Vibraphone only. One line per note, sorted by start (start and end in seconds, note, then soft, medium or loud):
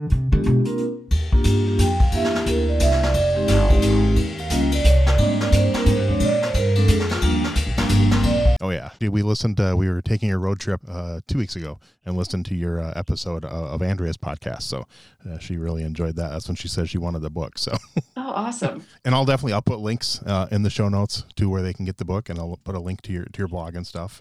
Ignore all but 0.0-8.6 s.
0.32 0.63 G#3 medium
0.32 0.64 B3 medium
0.32 0.64 D4 medium
0.32 0.64 F4 medium
0.32 0.64 G4 medium
0.65 0.76 A#3 medium
0.65 0.77 C4 medium
0.65 0.77 D4 medium
0.65 0.77 F4 medium
0.65 0.77 A#4 medium
1.33 1.65 A#3 medium
1.33 1.65 D4 medium
1.33 1.65 F4 medium
1.33 1.65 G4 medium
1.67 1.78 A#3 medium
1.67 1.78 D4 medium
1.67 1.78 F4 medium
1.67 1.78 G4 medium
1.81 2.01 G5 medium
2.03 2.14 F5 medium
2.13 3.08 A#3 medium
2.13 3.08 D4 medium
2.13 3.08 E4 medium
2.13 2.34 G4 medium
2.13 2.35 E5 medium
2.48 2.69 A#4 medium
2.69 2.81 D5 medium
2.82 3.03 E5 loud
3.03 3.79 D5 loud
3.36 3.47 G#3 medium
3.36 3.47 C4 medium
3.36 3.48 D#4 medium
3.36 3.48 G4 medium
3.71 4.14 G#3 medium
3.71 4.15 C4 medium
3.71 4.15 D#4 medium
3.71 4.15 G4 medium
4.40 4.51 F5 medium
4.51 4.70 G3 medium
4.51 4.70 A#3 medium
4.51 4.70 C#4 medium
4.51 4.71 F4 medium
4.51 4.73 D#5 medium
4.74 4.85 D5 medium
4.87 5.07 C#5 medium
5.08 5.19 D5 medium
5.18 5.70 G3 medium
5.18 5.70 A#3 medium
5.18 5.70 C4 medium
5.18 5.70 D4 medium
5.18 5.41 D#5 medium
5.42 5.53 D5 medium
5.55 5.75 C5 medium
5.73 5.85 G3 medium
5.73 5.85 A#3 medium
5.73 5.85 C4 medium
5.73 5.85 D4 medium
5.73 5.87 A#4 medium
5.90 6.09 C5 medium
6.08 6.19 F3 medium
6.08 6.19 G#3 medium
6.08 6.19 C4 medium
6.08 6.19 D4 medium
6.08 6.22 C#5 loud
6.24 6.43 D5 medium
6.44 6.55 C5 medium
6.58 6.77 A#4 medium
6.76 6.87 F3 medium
6.76 6.87 G#3 medium
6.76 6.87 C4 medium
6.76 6.87 D4 medium
6.76 6.89 A4 medium
6.91 7.10 G#4 medium
7.11 7.18 F4 loud
7.23 7.42 F3 medium
7.23 7.42 G3 medium
7.23 7.42 A#3 medium
7.23 7.42 D4 medium
7.78 8.10 F3 medium
7.78 8.10 G3 medium
7.78 8.10 A#3 medium
7.78 8.10 D4 medium
8.11 8.22 F3 medium
8.11 8.22 G3 medium
8.11 8.23 A#3 medium
8.11 8.23 C4 loud
8.26 8.46 D5 medium
8.47 8.56 F5 loud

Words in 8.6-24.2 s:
Oh yeah. We listened, uh, we were taking a road trip uh, two weeks ago and listened to your uh, episode of, of Andrea's podcast. So uh, she really enjoyed that. That's when she said she wanted the book. So. Oh, awesome. and I'll definitely, I'll put links uh, in the show notes to where they can get the book, and I'll put a link to your to your blog and stuff.